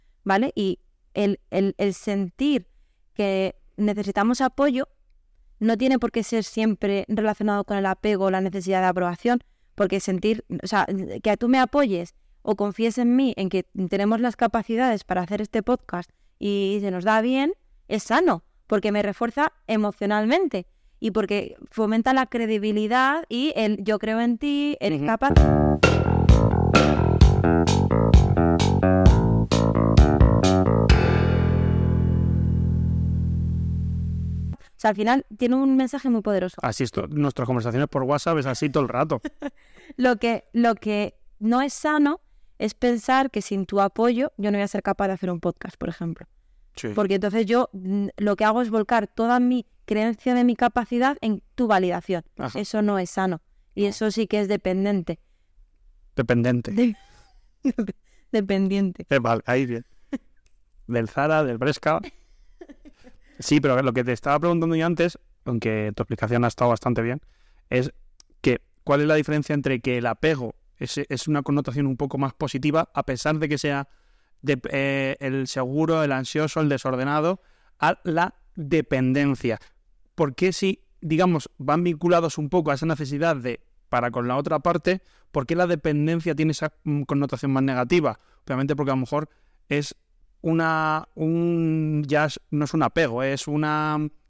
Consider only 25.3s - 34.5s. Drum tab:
RD |--------|--------|--------|x-------|
HH |x-x-x-x-|x-x-x-x-|x-x-x-x-|--------|
SD |--r---r-|--------|--------|--------|
BD |o---o---|o---o---|o---oo--|o-------|

RD |--------|
HH |--------|
SD |--------|
BD |--------|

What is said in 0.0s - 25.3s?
¿vale? Y el, el- el sentir que necesitamos apoyo no tiene por qué ser siempre relacionado con el apego o la necesidad de aprobación, porque sentir, o sea, que tú me apoyes o confíes en mí, en que tenemos las capacidades para hacer este podcast y se nos da bien, es sano, porque me refuerza emocionalmente y porque fomenta la credibilidad y el yo creo en ti, eres capaz.